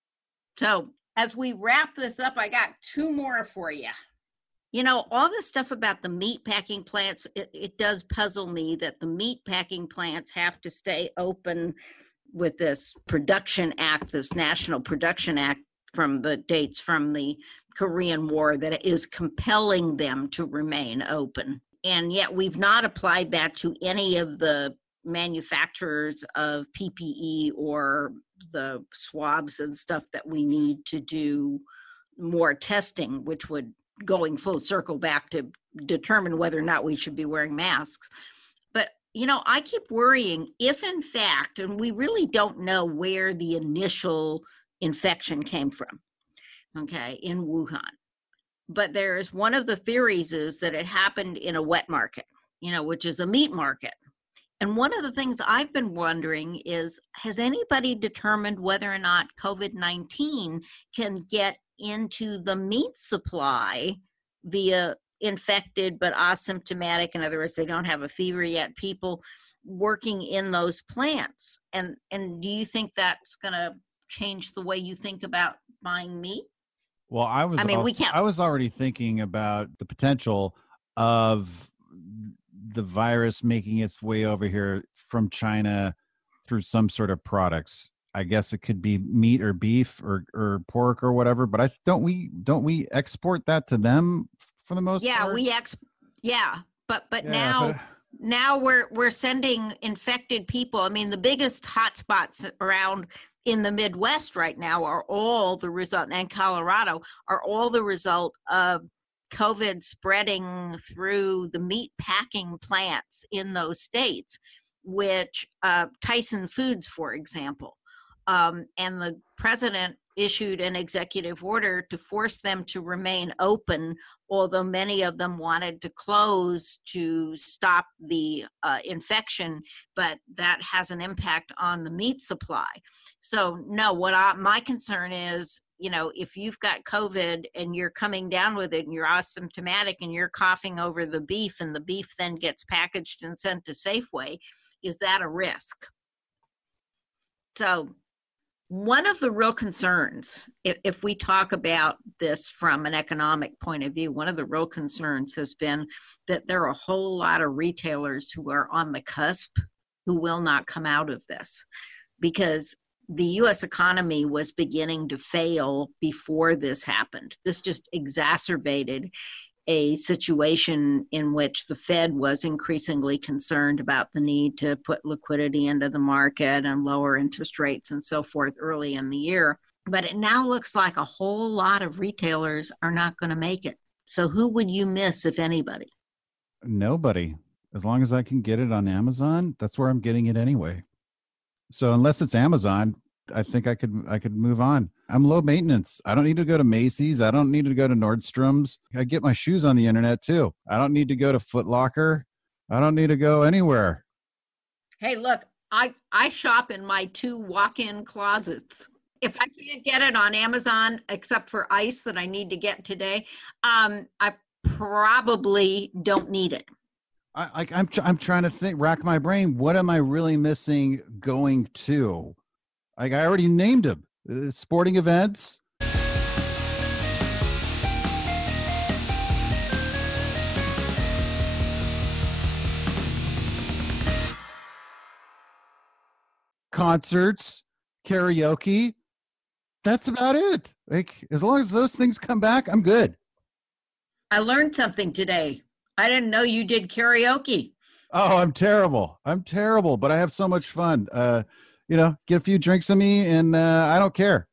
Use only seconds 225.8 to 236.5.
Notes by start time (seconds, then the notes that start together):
Already playing: D#2 A#2 D#3 C#5
225.94 D#1 D#2 A#2 D#3 C#5, kick, crash
226.14 D#2 A#2 D#3, kick, crash
226.27 snare
226.35 D#1 D#2 A#2 D#3, snare, crash
226.56 D#1 D#2 A#2 D#3, crash
226.77 D#1 D#2 A#2 D#3, crash
226.82 C#5
226.99 G1 D#2 A#2 D#3, crash
227.03 D#5
227.20 G#1 G#2 D#3 G#3, snare, crash
227.41 C#2 C#3 G#3 C#4, kick, crash
227.62 D#1 D#2 A#2 D#3, crash
227.83 D#1 D#2 A#2 D#3 G5, kick, crash
228.03 D#1 D#2 A#2 D#3, snare, crash
228.25 D#1 D#2 A#2 D#3 F5, crash
228.46 D#1 D#2 A#2 D#3 D#5, crash
228.67 D#1 D#2 A#2 D#3 F5, crash
228.88 D#1 D#2 A#2 D#3 D#5, snare, crash
229.08 D#1 D#2 A#2 D#3 G5, kick, crash
229.29 D#1 D#2 A#2 D#3, kick, crash
229.51 D#2 A#2 D#3 D#5, kick, crash
229.62 snare
229.70 D#1 D#2 C5, snare, crash
229.74 A#2 D#3
229.93 D#1 D#2 A#2 D#3 C#5, crash
230.13 D#1 D#2 A#2 D#3, crash
230.35 F1 D#2 A#2 D#3 D#5, crash
230.56 F#1 F#2 C#3 F#3 C#5, snare
230.67 snare
230.77 C#2 C#3 G#3 C#4, snare
230.89 snare
230.97 D#1 D#2 A#2 D#5, kick, crash
231.02 D#3
231.19 kick, crash
231.29 crash
231.40 kick, crash
231.50 crash
231.60 kick, crash
231.71 crash
231.81 kick, crash
231.92 crash
232.02 kick, crash
232.13 crash
232.23 kick, crash
232.33 crash
232.43 kick, crash
232.54 crash
232.65 kick, crash
232.75 crash
232.87 snare
232.97 snare
233.07 high tom
233.17 high tom
233.27 high tom
233.37 mid tom
233.48 mid tom
233.59 mid tom
233.69 mid tom
233.80 mid tom
233.90 floor tom
234.01 floor tom
234.05 D#1 D#2 A#2 D#5, kick, snare, crash
234.10 D#3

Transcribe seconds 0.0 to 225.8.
So as we wrap this up, I got two more for you. You know, all this stuff about the meat packing plants, it, it does puzzle me that the meat packing plants have to stay open with this production act, this National Production Act from the dates from the Korean War that is compelling them to remain open. And yet we've not applied that to any of the manufacturers of PPE or the swabs and stuff that we need to do more testing, which would going full circle back to determine whether or not we should be wearing masks. You know, I keep worrying if in fact, and we really don't know where the initial infection came from. okay, in Wuhan. But there's one of the theories is that it happened in a wet market, you know, which is a meat market. And one of the things I've been wondering is has anybody determined whether or not COVID 19 can get into the meat supply via infected but asymptomatic? In other words, they don't have a fever yet, people working in those plants. And, and do you think that's going to change the way you think about buying meat? Well, I was. I mean, also, we can't. I was already thinking about the potential of the virus making its way over here from China through some sort of products. I guess it could be meat or beef or or pork or whatever. But I don't we don't we export that to them for the most yeah, part? we ex yeah, but but yeah, now. But, now we're we're sending infected people. I mean, the biggest hotspots around in the Midwest right now are all the result, and Colorado are all the result of COVID spreading through the meat packing plants in those states, which uh, Tyson Foods, for example, um, and the president issued an executive order to force them to remain open, although many of them wanted to close to stop the uh, infection, but that has an impact on the meat supply. So, no, what I, my concern is you know, if you've got COVID and you're coming down with it and you're asymptomatic and you're coughing over the beef and the beef then gets packaged and sent to Safeway, is that a risk? So, one of the real concerns, if, if, we talk about this from an economic point of view, one of the real concerns has been that there are a whole lot of retailers who are on the cusp who will not come out of this because the US economy was beginning to fail before this happened. This just exacerbated a situation in which the Fed was increasingly concerned about the need to put liquidity into the market and lower interest rates and so forth early in the year. But it now looks like a whole lot of retailers are not going to make it. So, who would you miss, if anybody? Nobody. As long as I can get it on Amazon, that's where I'm getting it anyway. So, unless it's Amazon, I think I could I could move on. I'm low maintenance. I don't need to go to Macy's. I don't need to go to Nordstrom's. I get my shoes on the internet too. I don't need to go to Foot Locker. I don't need to go anywhere. Hey, look, I I shop in my two walk-in closets. If I can't get it on Amazon, except for ice that I need to get today, um, I probably don't need it. I, I, I'm I'm trying to think, rack my brain. What am I really missing going to? Like I already named them: uh, sporting events,